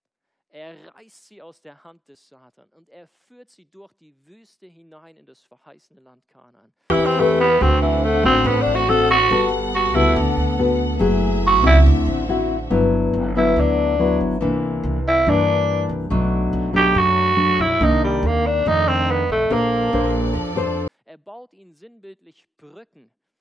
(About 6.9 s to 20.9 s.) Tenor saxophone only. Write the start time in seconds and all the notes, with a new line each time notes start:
6.92 E4
7.06 C4
7.20 A3
7.40 B3
7.63 C4
7.82 E3
8.04 A3
8.26 C4
8.47 B3
8.62 D4
8.75 F#4
8.89 A4
9.11 F#4
9.75 F#4
9.95 E4
11.47 F#4
11.67 E4
13.37 E4
13.60 D4
15.08 E4
15.29 D4
16.77 G4
16.99 F#4
17.61 E4
17.85 D#4
18.04 G3
18.27 A#3
18.47 D4
18.68 D#4
18.89 C4
19.11 B3
19.32 A3
19.53 A#3